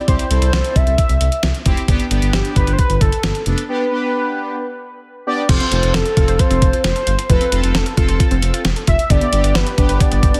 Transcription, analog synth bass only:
0.08 0.16 C2 loud
0.30 0.39 C2 loud
0.42 0.50 C2 loud
0.53 0.62 C2 loud
0.76 0.84 C2 loud
0.87 0.95 C2 medium
1.09 1.18 C2 medium
1.21 1.29 C2 loud
1.43 1.52 C2 loud
1.66 1.74 F1 medium
1.88 1.97 G1 loud
2.11 2.19 G1 loud
2.22 2.31 G1 medium
2.33 2.42 G1 loud
2.56 2.65 G1 loud
2.67 2.76 G1 loud
2.90 2.98 G1 loud
3.01 3.10 G1 loud
3.24 3.32 G1 loud
3.46 3.55 F1 loud
5.49 5.58 F1 loud
5.72 5.80 F1 loud
5.83 5.92 F1 loud
5.94 6.03 F1 loud
6.17 6.25 F1 loud
6.28 6.37 F1 loud
6.51 6.59 F1 loud
6.62 6.71 F1 loud
6.84 6.93 F1 loud
7.07 7.16 G1 medium
7.30 7.38 F1 loud
7.52 7.61 F1 loud
7.63 7.72 F1 medium
7.75 7.83 F1 loud
7.97 8.06 F1 loud
8.09 8.17 F1 loud
8.31 8.40 F1 loud
8.42 8.51 F1 loud
8.65 8.74 F1 loud
8.88 8.96 F1 loud
9.10 9.19 G1 loud
9.33 9.41 G1 loud
9.44 9.53 G1 loud
9.55 9.64 G1 loud
9.78 9.86 G1 medium
9.89 9.98 G1 medium
10.12 10.20 G1 loud
10.23 10.32 G1 loud

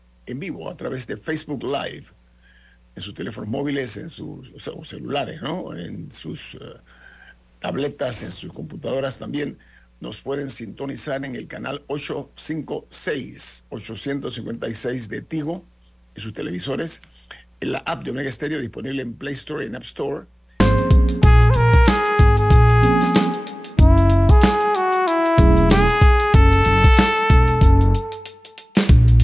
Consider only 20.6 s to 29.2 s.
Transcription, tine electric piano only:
20.60 21.17 F3 medium
20.60 21.17 A#3 medium
20.60 21.18 C4 soft
20.60 21.18 C#4 soft
20.60 21.22 G#4 medium
22.82 23.29 F3 medium
22.82 23.29 A#3 medium
22.82 23.29 C4 soft
22.82 23.30 C#4 medium
22.82 23.30 G#4 medium
25.37 25.84 F#3 medium
25.37 25.85 A3 medium
25.37 25.85 C#4 medium
25.37 25.85 E4 medium
25.37 25.85 G#4 medium

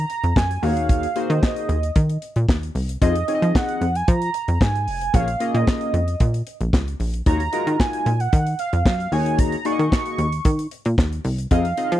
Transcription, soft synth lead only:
0.00 0.38 A#5 loud
0.36 0.64 G#5 loud
0.63 1.31 F5 loud
1.30 2.36 D#5 medium
3.02 3.57 D#5 loud
3.55 3.97 F#5 loud
3.96 4.10 G#5 loud
4.08 4.55 A#5 loud
4.55 4.63 A#5 medium
4.61 5.16 G#5 loud
5.15 5.55 F5 loud
5.56 6.57 D#5 medium
7.27 7.81 A#5 loud
7.80 8.22 G#5 loud
8.20 8.59 F#5 medium
8.59 8.84 F5 medium
8.86 9.14 F5 medium
9.13 9.40 G#5 loud
9.39 9.67 A#5 loud
9.66 9.92 C#6 loud
9.93 10.68 C#6 loud
11.52 12.00 F5 loud

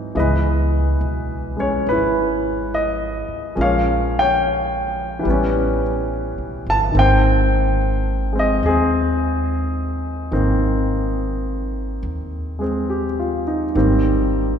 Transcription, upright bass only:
0.00 0.11 G#2 medium
0.15 0.97 C#2 medium
1.01 1.82 B1 medium
1.87 3.24 G#1 medium
3.28 muted upright bass stroke soft
3.57 5.22 A#1 medium
5.25 6.34 A1 medium
6.38 6.64 B1 soft
6.66 6.92 G1 medium
6.95 8.59 G#1 medium
8.63 10.28 D#2 medium
10.32 11.98 G#1 medium
12.03 13.71 D#2 medium
13.75 14.59 G#1 medium

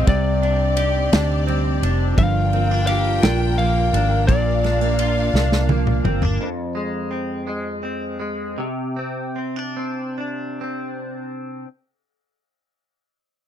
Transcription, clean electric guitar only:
0.00 0.15 G#3 medium
0.00 0.42 C4 medium
0.00 0.15 G#4 medium
0.07 2.18 C3 medium
0.43 1.12 D4 medium
0.77 2.88 G4 medium
1.13 1.83 D4 medium
1.47 2.25 C4 medium
1.83 2.53 D4 medium
2.18 4.28 G2 medium
2.53 2.71 C4 medium
2.71 3.23 D4 soft
2.89 4.36 G4 medium
3.24 3.93 D4 medium
3.59 5.69 A#3 medium
3.94 4.63 D4 medium
4.29 6.39 A#2 medium
4.64 5.34 D4 medium
5.00 8.50 F4 medium
5.35 6.04 D4 medium
5.70 6.47 A#3 medium
6.04 6.23 C4 medium
6.23 6.47 D4 soft
6.41 8.58 F2 medium
6.75 7.46 G#3 soft
7.11 7.83 C4 soft
7.47 8.18 G#3 soft
7.83 8.96 C4 soft
8.20 8.65 G#3 soft
8.58 11.65 C3 medium
8.96 9.36 C4 soft
9.36 9.56 C4 soft
9.56 10.17 D4 soft
9.77 10.61 C4 soft
10.18 11.65 D4 soft
10.61 11.65 C4 soft

